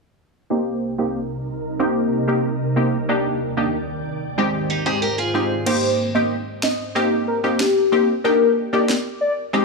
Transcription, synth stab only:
0.50 0.95 A#3 medium
0.50 0.95 C4 medium
0.50 0.95 D#4 medium
0.50 0.95 G4 loud
0.98 1.20 A#3 medium
0.98 1.20 C4 medium
0.98 1.20 D#4 medium
0.98 1.20 G4 medium
1.79 2.24 A#3 medium
1.79 2.24 C4 medium
1.79 2.24 D#4 medium
1.79 2.24 G4 loud
2.28 2.49 A#3 medium
2.28 2.49 C4 medium
2.28 2.49 D#4 medium
2.28 2.49 G4 medium
2.76 2.97 A#3 medium
2.76 2.97 C4 medium
2.76 2.98 D#4 medium
2.76 2.98 G4 medium
3.09 3.53 A#3 medium
3.09 3.53 D4 medium
3.09 3.53 D#4 medium
3.09 3.53 G4 loud
3.57 3.78 A#3 medium
3.57 3.78 D4 medium
3.57 3.78 D#4 medium
3.57 3.78 G4 medium
4.38 4.82 G#3 medium
4.38 4.82 C4 medium
4.38 4.82 D#4 medium
4.38 4.82 G4 loud
4.86 5.07 G#3 medium
4.86 5.07 C4 medium
4.86 5.07 D#4 medium
4.86 5.07 G4 medium
5.34 5.55 G#3 medium
5.34 5.55 C4 medium
5.34 5.56 D#4 medium
5.34 5.56 G4 medium
5.66 6.11 A#3 medium
5.66 6.11 C4 medium
5.66 6.11 D#4 medium
5.66 6.11 G4 loud
6.15 6.36 A#3 medium
6.15 6.36 C4 medium
6.15 6.36 D#4 medium
6.15 6.36 G4 medium
6.95 7.40 A#3 medium
6.95 7.40 C4 medium
6.95 7.40 D#4 medium
6.95 7.40 G4 loud
7.44 7.65 A#3 medium
7.44 7.65 C4 medium
7.44 7.65 D#4 medium
7.44 7.65 G4 medium
7.92 8.13 A#3 medium
7.92 8.13 C4 medium
7.92 8.13 D#4 medium
7.92 8.14 G4 medium
8.24 8.69 A#3 medium
8.24 8.69 D4 medium
8.24 8.69 D#4 medium
8.24 8.69 G4 loud
8.73 8.94 A#3 medium
8.73 8.94 D4 medium
8.73 8.94 D#4 medium
8.73 8.94 G4 medium
9.53 9.65 G#3 medium
9.53 9.65 C4 medium
9.53 9.65 D#4 medium
9.53 9.65 G4 loud

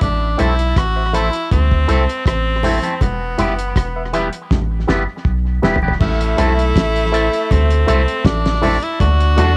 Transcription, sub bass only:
0.02 0.36 A1 loud
0.40 0.74 B1 medium
0.77 1.30 A1 loud
1.52 1.86 D2 medium
1.89 2.07 C2 medium
2.26 2.79 A1 medium
3.02 3.35 E1 loud
3.39 3.73 F#1 loud
3.77 4.29 E1 medium
4.52 4.85 A1 medium
4.89 5.07 G1 loud
5.26 5.60 B1 medium
5.64 5.97 E1 medium
6.01 6.35 A1 loud
6.39 6.73 B1 loud
6.76 7.29 A1 loud
7.51 7.85 D2 loud
7.89 8.06 C2 medium
8.25 8.78 A1 medium
9.01 9.40 D2 loud
9.39 9.57 E2 medium

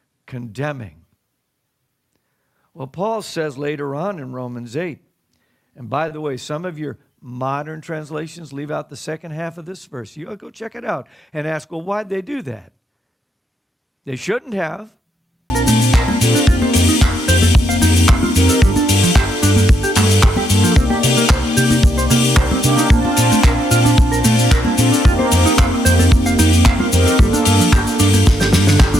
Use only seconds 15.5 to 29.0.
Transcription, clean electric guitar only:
15.55 15.61 A#4 medium
15.67 15.78 A3 loud
15.94 16.01 A#4 medium
16.08 16.15 A#3 medium
16.35 16.39 D4 medium
16.48 16.55 F4 loud
16.62 16.68 C5 medium
16.88 16.95 D#4 medium
17.01 17.08 F5 medium
17.28 17.35 C5 loud
17.42 17.46 A4 medium
17.69 17.75 F5 medium
17.82 17.92 D#4 loud
18.09 18.16 F5 medium
18.22 18.29 F4 medium
18.49 18.53 A4 medium
18.62 18.69 G3 loud
18.76 18.83 D4 medium
19.03 19.09 F3 loud
19.15 19.23 G4 loud
19.42 19.50 D4 medium
19.56 19.60 A#3 medium
19.83 19.90 G4 medium
19.96 20.03 A3 medium
20.23 20.27 G4 medium
20.37 20.43 G4 medium
20.63 20.73 F3 medium
20.76 20.83 C4 medium
20.90 20.97 G4 medium
21.17 21.24 A#3 loud
21.30 21.37 C5 medium
21.57 21.64 G4 medium
21.71 21.75 D#4 medium
21.98 22.04 C5 medium
22.10 22.21 A#3 loud
22.37 22.44 C5 medium
22.51 22.58 C4 medium
22.78 22.82 D#4 medium
22.91 22.98 A#3 loud
23.05 23.11 F4 medium
23.32 23.38 A3 medium
23.44 23.51 A#4 loud
23.71 23.78 F4 loud
23.85 23.89 D4 medium
24.12 24.18 A#4 medium
24.24 24.35 A3 loud
24.51 24.58 A#4 medium
24.65 24.72 A#3 medium
24.92 24.96 D4 medium
25.05 25.12 F4 loud
25.19 25.25 C5 medium
25.46 25.52 D#4 loud
25.58 25.66 F5 loud
25.85 25.92 C5 loud
25.99 26.03 A4 medium
26.26 26.32 F5 medium
26.39 26.49 D#4 loud
26.65 26.73 F5 loud
26.80 26.86 F4 medium
27.06 27.10 A4 medium
27.19 27.26 G3 loud
27.33 27.40 D4 medium
27.60 27.66 F3 loud
27.73 27.80 G4 loud
27.99 28.06 D4 loud
28.13 28.17 A#3 medium
28.40 28.47 G4 medium
28.53 28.64 G3 medium
28.67 28.77 D3 loud
28.80 28.87 G4 medium
28.94 28.98 D4 medium

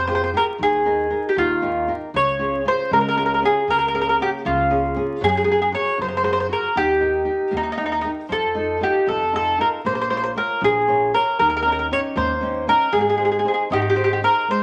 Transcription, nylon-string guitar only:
0.00 0.32 C3 medium
0.08 0.33 F4 medium
0.08 0.32 G4 soft
0.08 0.33 G#4 medium
0.34 0.54 F4 soft
0.34 0.54 G4 soft
0.34 0.55 G#4 soft
0.58 1.09 D#3 medium
0.85 1.09 D#4 soft
0.85 1.09 G#4 soft
0.85 1.09 A#4 soft
1.10 1.31 D#4 soft
1.10 1.31 G#4 soft
1.10 1.31 A#4 soft
1.36 1.87 D#3 medium
1.62 1.87 D#4 soft
1.62 1.87 G4 soft
1.62 1.88 A#4 medium
1.88 2.08 D#4 soft
1.88 2.09 G4 soft
1.88 2.09 A#4 soft
2.14 2.64 C#3 medium
2.39 2.63 C#4 soft
2.39 2.64 F4 soft
2.39 2.64 G#4 soft
2.65 3.06 C#4 soft
2.65 3.07 F4 soft
2.65 3.07 G#4 soft
2.91 3.41 G#3 medium
3.17 3.41 C#4 soft
3.17 3.41 F4 soft
3.17 3.42 G#4 medium
3.42 3.63 C#4 soft
3.42 3.63 F4 soft
3.42 3.63 G#4 medium
3.67 4.18 C#3 medium
3.94 4.18 A#3 soft
3.94 4.19 C#4 soft
3.94 4.19 G#4 medium
4.19 4.61 A#3 soft
4.19 4.61 C#4 soft
4.19 4.61 G#4 soft
4.45 4.95 C#3 medium
4.70 4.94 A#3 medium
4.70 4.95 C#4 soft
4.70 4.95 G#4 medium
4.95 5.16 A#3 soft
4.95 5.17 C#4 soft
4.95 5.17 G#4 medium
5.21 5.46 F#3 medium
5.46 5.70 F#4 soft
5.46 5.71 G#4 soft
5.46 5.71 A#4 soft
5.72 6.13 F#4 soft
5.72 6.14 G#4 soft
5.72 6.14 A#4 medium
5.98 6.48 C#3 medium
6.23 6.48 F#4 medium
6.23 6.48 G#4 soft
6.23 6.49 A#4 medium
6.49 6.70 F#4 soft
6.49 6.70 G#4 soft
6.49 6.70 A#4 soft
6.75 7.26 D#3 medium
7.00 7.24 D#4 soft
7.00 7.24 G4 soft
7.00 7.25 A#4 soft
7.25 7.67 D#4 soft
7.25 7.68 G4 soft
7.25 7.68 A#4 soft
7.51 8.02 A#3 medium
7.77 8.03 D#4 soft
7.77 8.03 G4 soft
7.77 8.03 A#4 medium
8.04 8.25 D#4 soft
8.04 8.25 G4 soft
8.04 8.25 A#4 soft
8.29 8.80 F3 medium
8.55 8.80 D#4 soft
8.55 8.80 F4 soft
8.55 8.80 A4 soft
8.81 9.23 D#4 soft
8.81 9.23 F4 soft
8.81 9.23 A4 soft
9.07 9.57 C3 medium
9.33 9.57 D#4 soft
9.33 9.58 F4 soft
9.33 9.58 A4 medium
9.58 9.79 D#4 soft
9.58 9.79 F4 soft
9.58 9.80 A4 soft
9.85 10.35 A#3 medium
10.10 10.35 F4 soft
10.10 10.35 A#4 soft
10.10 10.35 C#5 soft
10.36 10.77 F4 soft
10.36 10.78 A#4 soft
10.36 10.78 C#5 soft
10.61 11.12 F3 medium
10.88 11.12 F4 medium
10.88 11.13 A#4 soft
10.88 11.13 C#5 medium
11.13 11.34 F4 soft
11.13 11.35 A#4 soft
11.13 11.35 C#5 medium
11.39 11.89 D#3 medium
11.65 11.90 C#4 soft
11.65 11.90 D#4 soft
11.65 11.91 G4 medium
11.91 12.32 C#4 soft
11.91 12.33 D#4 soft
11.91 12.33 G4 medium
12.16 12.66 A#3 medium
12.41 12.66 C#4 medium
12.41 12.67 D#4 soft
12.41 12.67 G4 medium
12.67 12.88 C#4 soft
12.67 12.89 D#4 soft
12.67 12.88 G4 medium
12.93 13.43 G#3 soft
13.18 13.43 D#4 soft
13.18 13.43 G#4 soft
13.18 13.44 C5 soft
13.44 13.86 D#4 soft
13.44 13.86 G#4 soft
13.44 13.87 C5 soft
13.70 14.21 D#3 medium
13.95 14.21 D#4 soft
13.95 14.21 G#4 soft
13.95 14.22 C5 medium
14.22 14.43 D#4 soft
14.22 14.43 G#4 soft
14.22 14.44 C5 soft
14.48 14.63 G#3 medium

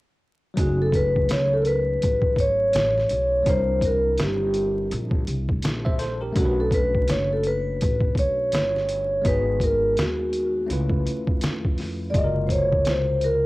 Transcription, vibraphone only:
0.59 0.81 F#4 medium
0.82 0.94 A4 medium
0.95 1.28 B4 medium
1.32 1.53 C#5 medium
1.53 1.61 A4 medium
1.62 1.67 A#4 medium
1.67 2.41 B4 loud
2.40 3.51 C#5 medium
3.49 3.85 C5 medium
3.85 4.18 A#4 medium
4.22 4.89 G4 medium
6.38 6.59 F#4 medium
6.60 6.72 A4 medium
6.74 7.10 B4 loud
7.10 7.29 C#5 loud
7.33 7.46 A4 medium
7.47 8.14 B4 loud
8.19 9.29 C#5 loud
9.27 9.60 B4 medium
9.64 9.96 A#4 medium
10.00 10.67 F#4 medium
12.10 12.15 D5 medium
12.17 12.47 D#5 medium
12.47 12.51 C5 medium
12.52 12.88 C#5 medium
12.89 13.24 C5 medium
13.24 13.46 A#4 medium

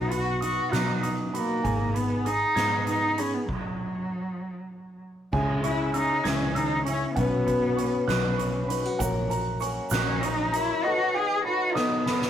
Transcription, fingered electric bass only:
0.00 0.60 B1 medium
0.73 1.52 B2 medium
1.64 2.44 G#1 medium
2.56 3.36 G#2 medium
5.33 6.12 C#2 medium
6.25 7.04 C#2 medium
7.17 7.96 B1 medium
8.08 8.87 B1 medium
9.00 9.79 A#1 medium
9.91 10.71 A#1 medium

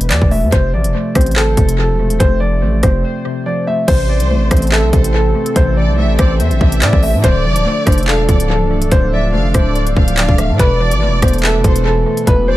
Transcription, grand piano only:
0.10 0.28 D5 medium
0.31 0.49 E5 medium
0.52 0.70 C5 loud
0.74 1.13 D5 medium
1.15 1.33 C5 medium
1.36 1.76 A4 loud
1.79 2.18 A4 medium
2.20 2.37 C5 loud
2.40 2.80 D5 medium
2.83 3.42 C5 medium
3.46 3.64 D5 medium
3.67 3.85 E5 medium
3.88 4.05 C5 loud
4.09 4.48 D5 medium
4.51 4.69 C5 medium
4.72 5.11 A4 medium
5.14 5.54 A4 medium
5.56 5.74 C5 loud
5.77 6.16 D5 medium
6.19 6.78 C5 medium
6.82 7.00 D5 medium
7.03 7.21 E5 medium
7.24 7.42 C5 loud
7.45 7.84 D5 medium
7.86 8.04 C5 medium
8.08 8.47 A4 medium
8.50 8.89 A4 medium
8.91 9.09 C5 loud
9.14 9.52 D5 medium
9.54 10.13 C5 medium
10.17 10.35 D5 medium
10.39 10.56 E5 medium
10.60 10.77 B4 loud
10.81 11.20 D5 medium
11.22 11.40 C5 medium
11.44 11.83 A4 medium
11.85 12.25 A4 medium
12.27 12.45 B4 loud
12.48 12.57 C5 medium

